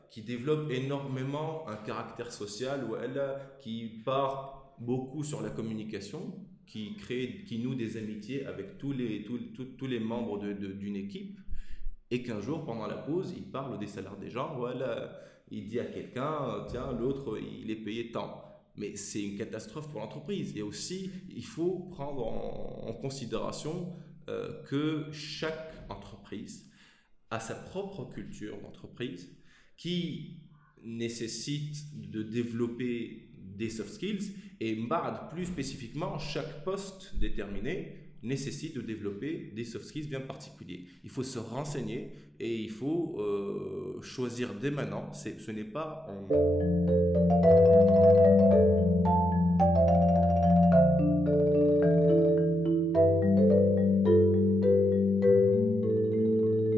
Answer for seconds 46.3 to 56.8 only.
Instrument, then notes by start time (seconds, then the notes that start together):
marimba
46.33 F2 A4 D5
46.60 F3
46.88 F2 A4 C5
47.15 F3 A#4 D5
47.30 D5 F5
47.43 G2 B4 E5
47.49 B4 E5
47.57 B4 E5
47.65 B4 E5
47.71 G3 B4 E5
47.80 B4 E5
47.87 B4 E5
47.94 G2 B4 E5
48.01 B4 E5
48.09 B4 E5
48.15 B4 E5
48.24 G3 B4 D5
48.39 C5 E5
48.51 F2 A4 D5
48.78 F3
49.05 F2 F5 A5
49.32 F3
49.60 F2 D5 G5
49.76 C5 E5
49.88 F3 D5 F5
49.95 D5 F5
50.01 D5 F5
50.08 D5 F5
50.15 F2 D5 F5
50.22 D5 F5
50.29 D5 F5
50.36 D5 F5
50.43 F3 D5 F5
50.49 D5 F5
50.56 D5 F5
50.63 D5 F5
50.72 D3 C5 E5
50.99 D4
51.26 D3 A4 D5
51.33 A4 D5
51.40 A4 D5
51.47 A4 D5
51.52 D4 A4 D5
51.59 A4 D5
51.65 A4 D5
51.72 A4
51.76 A4 D5
51.82 E3 D5
51.87 A4 D5
51.94 A4 D5
52.01 A4 D5
52.08 E4 A4 D5
52.14 A4 D5
52.22 A4 D5
52.28 A4
52.37 E3
52.66 E4
52.95 G2 B4 E5
53.22 G3
53.37 A4 C5
53.50 G2 B4 D5
53.77 G3
54.06 G2 F4 A4
54.34 G3
54.63 G2 G4 B4
54.92 G3
55.22 A2 G4 B4
55.53 A3
55.83 A2 E4 A4
55.90 E4 A4
55.97 E4 A4
56.04 E4 A4
56.12 A3 E4 A4
56.18 E4 A4
56.25 E4 A4
56.33 E4 A4
56.39 A2 E4 A4
56.47 E4 A4
56.53 A4
56.57 E4 A4
56.65 E4 A4
56.72 A3 E4 A4